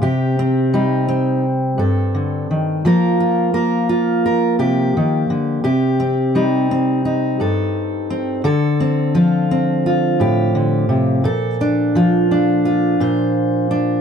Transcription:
\new Staff \with { instrumentName = "Steel-string acoustic guitar" } { \time 4/4 \key c \dorian \tempo 4 = 86 << { g'8 c'8 ees'8 c'4 a'4. | <bes f' bes'>8 f'8 bes'8 f'8 bes'8 g'4. | g'8 c'8 ees'8 c'8 ees'8 a'4 c'8 | a'8 c'8 f'8 c'8 f'8 g'4. |
a'8 d'8 f'8 d'8 f'8 c''4 d'8 | } \\ { c4 g4. g,8 d8 ees8 | f4 bes4. c8 ees8 d8 | c4 g4. g,4. | d4 f4. a,8 d8 c8 |
bes,4 f4. bes,4. | } >> }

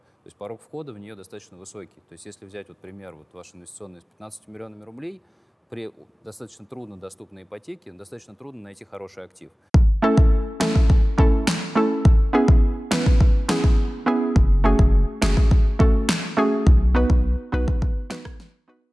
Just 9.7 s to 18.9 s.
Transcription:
<<
  \new Staff \with { instrumentName = "Synth pluck" } { \time 4/4 \key a \lydian \tempo 4 = 104 r8 <a cis' e' a'>8 r8 <a cis' e' a'>8 r8 <a cis' e' a'>8 r8 <a cis' e' a'>8 | r8 <b cis' e' gis'>8 r8 <b cis' e' b'>8 r8 <b cis' e' gis'>8 r8 <b cis' e' gis'>8 | r8 <a cis' fis' gis'>8 r8 <a cis' fis' gis'>8 r8 <a cis' fis' a'>8 r8 <a cis' fis' gis'>8 | r8 <b dis' fis' b'>8 r8 <b dis' fis' b'>8 r8 <b dis' fis' b'>8 r8 <b dis' fis' b'>8 | }
  \new Staff \with { instrumentName = "Sub bass" } { \clef bass \time 4/4 \key a \lydian r1 | r1 | fis,,8. fis,,8 r16 fis,,16 r2 r16 | b,,8. b,,8 r16 b,,16 r2 r16 | }
  \new DrumStaff \with { instrumentName = "Drums" } \drummode { \time 4/4 bd8. bd16 r8 <hc sn>16 bd16 bd8 bd8 <hc sn>4 | bd8. bd16 r8 <hc sn>16 bd16 bd8 <hc sn>16 bd16 r4 | bd8. bd16 r8 <hc sn>16 bd16 bd8 bd8 <hc sn>4 | bd8. bd16 r8. bd16 bd8 <hc sn>16 <bd ss>16 sn4 | }
>>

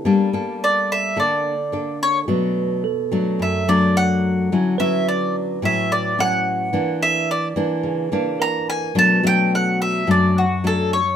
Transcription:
<<
  \new Staff \with { instrumentName = "Mandolin" } { \time 4/4 \key b \minor \tempo 4 = 108 r4 d''8 e''8 d''4. cis''8 | r2 e''8 d''8 fis''4~ | fis''8 e''8 d''8 r8 e''8 d''8 fis''4~ | fis''8 e''8 d''8 r4. ais''8 gis''8 |
a''8 g''8 fis''8 e''8 d''8 fis'8 a'8 cis''8 | }
  \new Staff \with { instrumentName = "Tine electric piano" } { \time 4/4 \key b \minor r1 | r4 a'2 r4 | r8 b'2 r4. | r2. ais'4~ |
ais'8 r2. r8 | }
  \new Staff \with { instrumentName = "Nylon-string guitar" } { \time 4/4 \key b \minor << { <bes d' a'>8 <bes d' a'>4. <bes d' a'>8 r8 <bes d' a'>4 | <fis a d'>4 r8 <fis a d'>4 <fis a d'>4. | <fis cis' e'>8 <fis cis' e'>4. <fis cis' e'>4 <fis cis' e'>4 | <e ais d'>4. <e ais d'>4 <e ais d'>4. |
<fis a d'>8 <fis a d'>4. <fis a d'>8 r8 <fis a d'>8 r8 | } \\ { g2 d2 | b,2 fis,2 | d2 a,2 | r2 cis4 r4 |
b,2 fis,2 | } >> }
>>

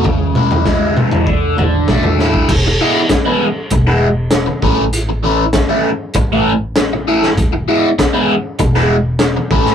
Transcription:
<<
  \new Staff \with { instrumentName = "Overdriven electric guitar" } { \time 4/4 \key e \mixolydian \tempo 4 = 98 cis8 e'8 gis8 e8 d8 d8 a8 e'8 | r8 <e gis b e'>16 r8 <e gis b e'>16 r8. <e gis b e'>16 r4 <e a cis' e'>16 r16 | r8 <e a cis' e'>16 r8 <e a cis' e'>16 r8. <e a cis' e'>16 r4 <e a cis' e'>16 r16 | r8 <e gis b e'>16 r8 <e gis b e'>16 r8. <e gis b e'>16 r4 <e a cis' e'>16 r16 | }
  \new Staff \with { instrumentName = "Upright bass" } { \clef bass \time 4/4 \key e \mixolydian cis,2 d,8 a,,4. | e,,8 r4. e,,4. a,,8~ | a,,4. r8 a,,2 | e,,8 r4. e,,4. a,,8 | }
  \new DrumStaff \with { instrumentName = "Drums" } \drummode { \time 4/4 <bd tomfh>8 toml16 tomfh16 <bd sn>8 toml16 tomfh16 bd8 tomfh8 <bd sn toml>16 tomfh16 sn16 bd16 | <cymc bd>4 <hh bd sn>4 <hh bd>4 <hh sn>8 bd8 | hh4 <hh bd sn>4 <hh bd>4 <hh sn>8. sn16 | <hh bd>4 <hh bd sn>4 <hh bd>16 sn8. <hh sn>8 bd16 sn16 | }
>>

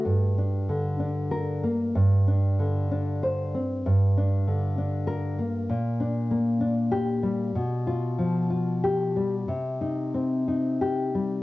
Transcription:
\new Staff \with { instrumentName = "Nylon-string guitar" } { \time 3/4 \key g \minor \tempo 4 = 95 << { r2 bes'4 | r2 c''4 | r2 bes'4 | r2 g'4 |
r2 g'4 | r2 g'4 | } \\ { g,8 d'8 d8 d'4 bes8 | g,8 d'8 d8 d'4 c'8 | g,8 d'8 d8 d'4 bes8 | bes,8 d'8 bes8 d'4 g8 |
b,8 f'8 f8 f'4 g8 | c8 ees'8 c'8 ees'4 g8 | } >> }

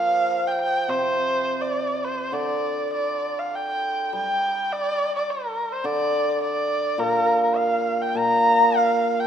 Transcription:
<<
  \new Staff \with { instrumentName = "Erhu" } { \time 2/4 \tempo 4 = 104 f''8. g''16 g''8 c''8~ | c''8. d''8. c''8 | d''4 d''8. f''16 | g''4 g''4 |
d''8. d''16 bes'8. c''16 | d''4 d''4 | bes'8. bes'16 f''8. g''16 | bes''4 f''8. g''16 | }
  \new Staff \with { instrumentName = "Hammered dulcimer" } { \clef bass \time 2/4 <bes, f>4. c8~ | c2 | d2~ | d4 g4~ |
g2 | d2 | bes,2 | bes,2 | }
>>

